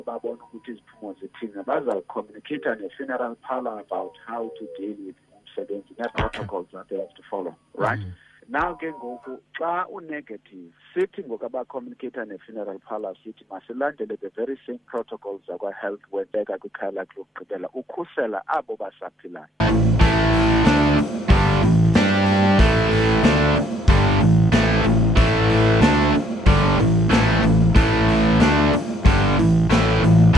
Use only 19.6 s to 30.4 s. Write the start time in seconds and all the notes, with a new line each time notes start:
19.69 A1 A2 E3, open hi-hat
20.00 A1 A2 E3 A3, kick, open hi-hat
20.33 open hi-hat
20.65 D2 D3 A3 D4, snare, open hi-hat
20.97 muted overdriven electric guitar stroke, muted fingered electric bass stroke, open hi-hat
21.29 G1 G2 D3 G3, kick, open hi-hat
21.63 A1 A2 E3, open hi-hat
21.94 G2 G3 D4 G4, snare, open hi-hat
22.26 open hi-hat
22.58 A1 A2 E3 A3, kick, open hi-hat
22.91 open hi-hat
23.23 D2 D3 A3 D4, snare, open hi-hat
23.56 muted fingered electric bass stroke, muted overdriven electric guitar stroke, open hi-hat
23.88 G1 G2 D3 G3, kick, open hi-hat
24.20 A1 A2 E3, open hi-hat
24.52 A1 A2 E3 A3, snare, open hi-hat
24.84 A1 A2 E3, open hi-hat
25.16 A1 A2 E3 A3, kick, open hi-hat
25.49 open hi-hat
25.81 D2 D3 A3 D4, snare, open hi-hat
26.14 muted overdriven electric guitar stroke, muted fingered electric bass stroke, open hi-hat
26.46 G1 G2 D3 G3, kick, open hi-hat
26.77 A1 A2 E3, open hi-hat
27.10 A1 A2 E3 A3, snare, open hi-hat
27.42 A1 A2 E3, open hi-hat
27.75 A1 A2 E3 A3, kick, open hi-hat
28.08 open hi-hat
28.40 D2 D3 A3 D4, snare, open hi-hat
28.73 muted fingered electric bass stroke, muted overdriven electric guitar stroke, open hi-hat
29.05 G1 G2 D3 G3, kick, open hi-hat
29.38 A1 A2 E3, open hi-hat
29.70 A1 A2 E3 A3, snare, open hi-hat
30.02 A1 A2 E3, open hi-hat
30.34 A2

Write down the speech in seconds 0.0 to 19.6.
babona ukuthi iziphumo zithina bazawucommunicata ne-funeral parlor about how to deal with umsebenzi. Nee-protocols that they have to follow right? Now ke ngoku xa unegative sithi ngoku abacommunicata ne-funeral parlour sithi masilandele the very same protocols zakwa-health webeka kwikhaya lakhe lokugqibela ukhusela abo basaphilayo.